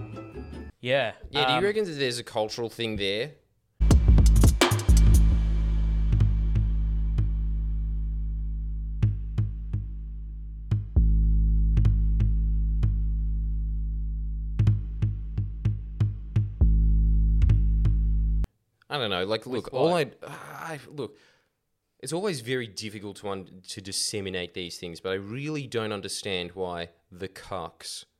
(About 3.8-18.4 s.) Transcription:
Already playing: G#1
3.91 kick, closed hi-hat
4.08 G#1, mid tom
4.18 kick
4.26 closed hi-hat
4.36 mid tom, shaker
4.41 kick, closed hi-hat, shaker
4.47 closed hi-hat, shaker
4.61 snare, closed hi-hat
4.71 mid tom, shaker
4.79 closed hi-hat
4.89 G#1, shaker
4.97 closed hi-hat
5.07 mid tom
5.14 G#1, closed hi-hat, shaker
5.32 G#1
6.12 mid tom
6.20 mid tom
6.55 mid tom
7.18 mid tom
9.03 mid tom
9.38 mid tom
9.73 mid tom
10.71 mid tom
10.96 G#1
11.77 mid tom
11.85 mid tom
12.20 mid tom
12.83 mid tom
14.59 mid tom
14.67 mid tom
15.02 mid tom
15.38 mid tom
15.65 mid tom
16.00 mid tom
16.36 mid tom
16.61 G#1
17.42 mid tom
17.50 mid tom
17.85 mid tom

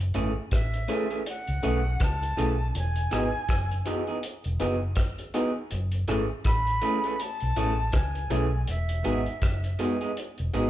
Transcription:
Already playing: F#1
0.14 G#1 E3 A3 C#4 E4 G#4, closed hi-hat
0.51 A1 E5, kick, cross-stick, closed hi-hat
0.74 closed hi-hat
0.88 E3 A3 C#4 E4 G#4, closed hi-hat
1.10 E3 A3 C#4 G#4, closed hi-hat
1.26 F#5, closed hi-hat
1.47 C#2, closed hi-hat
1.63 B1 E3 A3 C#4 E4 G#4, closed hi-hat
1.85 muted clean electric guitar stroke
2.00 C#2 A5, kick, cross-stick, closed hi-hat
2.21 E4 G#4, closed hi-hat
2.37 B1 E3 A3 C#4 E4 G#4, closed hi-hat
2.75 E1 G#5, closed hi-hat
2.96 closed hi-hat
3.11 G#1 E3 B3 D#4 F#4 G#4, cross-stick, closed hi-hat
3.49 F#1, kick, cross-stick, closed hi-hat
3.71 closed hi-hat
3.86 E3 B3 D#4 F#4 G#4, closed hi-hat
4.07 E3 B3 D#4 G#4, closed hi-hat
4.23 closed hi-hat
4.44 E1, closed hi-hat
4.60 F#1 E3 B3 D#4 F#4 G#4, closed hi-hat
4.96 kick, cross-stick, closed hi-hat
5.18 F#4 G#4, closed hi-hat
5.34 E3 B3 D#4 F#4 G#4, closed hi-hat
5.71 F#1, closed hi-hat
5.92 closed hi-hat
6.08 G#1 E3 A3 C#4 E4 G#4, cross-stick, closed hi-hat
6.44 A1 B5, kick, cross-stick, closed hi-hat
6.67 closed hi-hat
6.82 E3 A3 C#4 E4 G#4, closed hi-hat
7.04 E3 A3 C#4 G#4, closed hi-hat
7.16 B5, closed hi-hat
7.22 A5
7.40 B1, closed hi-hat
7.56 A1 E3 A3 C#4 E4 G#4, closed hi-hat
7.78 muted clean electric guitar stroke
7.92 C#2 G#5, kick, cross-stick, closed hi-hat
8.15 E4 G#4, closed hi-hat
8.30 B1 E3 A3 C#4 E4 G#4, closed hi-hat
8.67 E1 E5, closed hi-hat
8.89 closed hi-hat
9.04 G#1 G#3 B3 D#4 F#4 G#4, closed hi-hat
9.26 closed hi-hat
9.42 F#1, kick, cross-stick, closed hi-hat
9.64 closed hi-hat
9.79 G#3 B3 D#4 F#4 G#4, closed hi-hat
10.01 G#3 B3 D#4 G#4, closed hi-hat
10.17 closed hi-hat
10.38 E1, closed hi-hat
10.53 G#1 G#3 B3 D#4 F#4 G#4, closed hi-hat

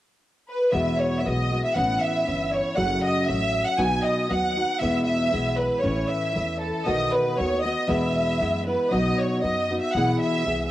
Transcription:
0.49 B4
0.71 E2 B2 E3 G#3 B3 F#4 E5
1.00 C#5
1.18 E5
1.24 B1 E3 G#3 B3 F#4 D#5
1.52 E3 G#3 B3 F#4
1.64 E5
1.75 A1 A2 E3 B3 C#4 E4 F#5
2.01 E5
2.27 G1 E3 B3 C#4 E4
2.53 C#5
2.76 F#1 F#2 C#3 F#3 A3 C#4 F#4 F#5
3.03 D#5
3.26 A1 F#3 A3 C#4 F#4 E5
3.65 F#5
3.78 B1 B2 F#3 B3 D#4 F#4 G#5
4.04 D#5
4.30 D#2 F#3 B3 D#4 F#4 F#5
4.57 B3 D#4 F#4
4.78 E2 B2 E3 G#3 B3 E4 E5
4.83 E2
5.05 E5
5.31 B1 E3 G#3 B3 E4
5.58 B4
5.80 A2 E3 A3 C#4 E4 C#5
5.85 A1
6.08 E5
6.34 E2 E3 A3 C#4 E4
6.61 A4
6.85 B1 B2 D#3 A3 B3 F#4 D#5
7.12 B4
7.37 D#2 D#3 A3 B3 F#4 C#5
7.62 B3 F#4 D#5
7.66 A3
7.88 E2 B2 E3 G#3 B3 E4 E5
8.40 F#2 E3 G#3 B3 E4
8.67 E3 G#3 B3 E4 B4
8.91 B1 B2 F#3 B3 D#4 F#4 D#5
9.20 C#5
9.42 F#2 F#3 B3 D#4 F#4 D#5
9.71 B3 D#4 F#4
9.80 E5
9.93 B1 B2 B3 F#5
9.97 E3 E4 G#4
10.20 E5
10.45 C2 E3 B3 E4 G#4

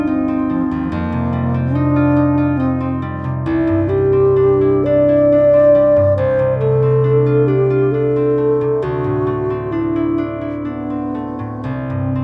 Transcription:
Already playing: G#1 D#2 F3 C4 F4
0.07 C4 D#4
0.28 C4
0.50 F3
0.71 D#2
0.90 F2 A#3
1.12 C3
1.33 G3
1.54 C4
1.74 D4 D#4
1.96 F4
2.16 D#4
2.38 F4
2.57 C4 D#4
2.80 C4
3.02 G3
3.24 C3
3.44 C2 E4
3.67 G2
3.88 G3 G4
4.13 C4
4.36 D4
4.61 E4
4.84 D4 D5
5.09 E4
5.32 D4
5.53 C4
5.75 G3
5.96 G2
6.16 C2 C5
6.39 C3
6.59 A3 A4
6.83 C4
7.04 D4
7.26 F4
7.47 D4 G4
7.70 F4
7.92 D4 A4
8.16 C4
8.38 A3
8.61 C3
8.82 D2 F#4
9.04 A2
9.27 A3
9.50 C4
9.71 D4 E4
9.96 E4
10.18 D4
10.41 E4
10.64 B3 D4
10.90 C4
11.15 A3
11.39 A2
11.63 C2 C4
11.90 G2
12.15 C4

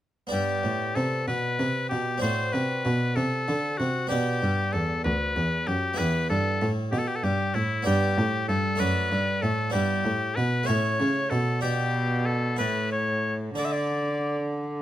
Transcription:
0.27 B3 D4 G4
0.32 G2 G4
0.63 A2
0.95 C3 A4
1.27 B2 B4
1.59 C3
1.89 B2 G4
2.18 C4 D4 F#4
2.22 A2 C5
2.53 C3 B4
2.85 B2
3.16 C3 A4
3.48 D3
3.78 C3 F#4
4.07 B3 D4 G4
4.11 B2
4.43 G2
4.73 E2 A4
5.04 D2 B4
5.36 E2
5.67 F#2 G4
5.94 B3 E4 G4
5.98 E2 B4
6.30 G2 A4
6.62 A2
6.91 B2 G4
6.98 A4
7.08 G4
7.16 A4
7.23 G2 G4
7.54 A2 E4
7.82 G2 B3 D4 G4
7.87 G2
8.18 A2
8.48 G2 A4
8.75 A3 D4 A4 B4
8.80 F#2
9.11 G2
9.41 A2 A4
9.70 G2 B3 D4 E4 G4
9.74 G2
10.05 A2
10.35 B2 B4
10.63 A3 C#4 E4 C#5
10.68 A2
11.00 C#3
11.30 B2 A4
11.61 B2 D4 G4
12.26 A4
12.56 A2 E4 A4 B4
12.92 C#5
13.55 D3 D4 A4 D5
13.65 E5
13.72 D5

